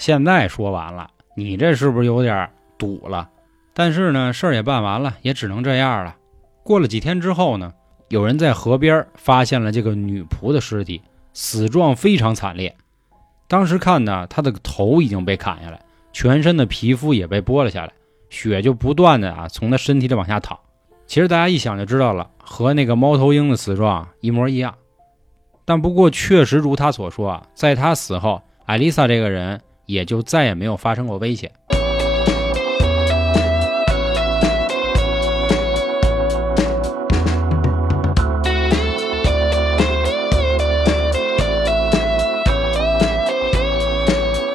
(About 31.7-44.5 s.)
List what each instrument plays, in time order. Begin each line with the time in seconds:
Already playing: tonewheel organ B3 C#4 E4 G4, lead electric guitar C#5
31.72 analog synth bass A1, kick, closed hi-hat
31.99 lead electric guitar C#5, closed hi-hat
32.26 snare, closed hi-hat
32.54 lead electric guitar C5, closed hi-hat
32.80 analog synth bass E2, lead electric guitar C#5, kick, closed hi-hat
33.07 lead electric guitar E5, closed hi-hat
33.34 snare, closed hi-hat
33.61 closed hi-hat
33.86 analog synth bass A1, tonewheel organ B3 C#4 E4 F#4, kick, closed hi-hat
33.90 lead electric guitar C#5
34.15 lead electric guitar E5, closed hi-hat
34.41 snare, closed hi-hat
34.69 lead electric guitar C5, closed hi-hat
34.83 analog synth bass A1
34.95 analog synth bass A1, lead electric guitar C#5, kick, closed hi-hat
35.22 closed hi-hat
35.49 snare, closed hi-hat
35.76 closed hi-hat
36.02 analog synth bass A1, kick, closed hi-hat
36.30 closed hi-hat
36.57 snare, closed hi-hat
36.84 closed hi-hat
37.10 analog synth bass E2, kick, snare
37.26 snare
37.51 high tom
37.64 mid tom
37.90 floor tom
38.04 floor tom
38.17 analog synth bass D2, tonewheel organ A3 C4 E4 F#4, kick, closed hi-hat
38.44 lead electric guitar F#4, closed hi-hat
38.71 lead electric guitar A4, snare, closed hi-hat
38.98 closed hi-hat
39.12 analog synth bass D2
39.24 analog synth bass D2, lead electric guitar D5, kick, closed hi-hat
39.52 lead electric guitar D5, closed hi-hat
39.78 lead electric guitar C5, snare, closed hi-hat
40.05 lead electric guitar D5, closed hi-hat
40.32 analog synth bass D2, kick, closed hi-hat
40.59 lead electric guitar D5, closed hi-hat
40.86 snare, closed hi-hat
41.12 lead electric guitar C5, closed hi-hat
41.38 analog synth bass A1, lead electric guitar D5, kick, closed hi-hat
41.65 lead electric guitar E5, closed hi-hat
41.92 snare, closed hi-hat
42.19 closed hi-hat
42.46 analog synth bass A1, tonewheel organ B3 C#4 E4 G4, lead electric guitar C#5, kick, closed hi-hat
42.73 lead electric guitar E5, closed hi-hat
43.00 snare, closed hi-hat
43.26 lead electric guitar C5, closed hi-hat
43.41 analog synth bass A1
43.53 analog synth bass A1, lead electric guitar C#5, kick, closed hi-hat
43.80 closed hi-hat
44.07 snare, closed hi-hat
44.34 closed hi-hat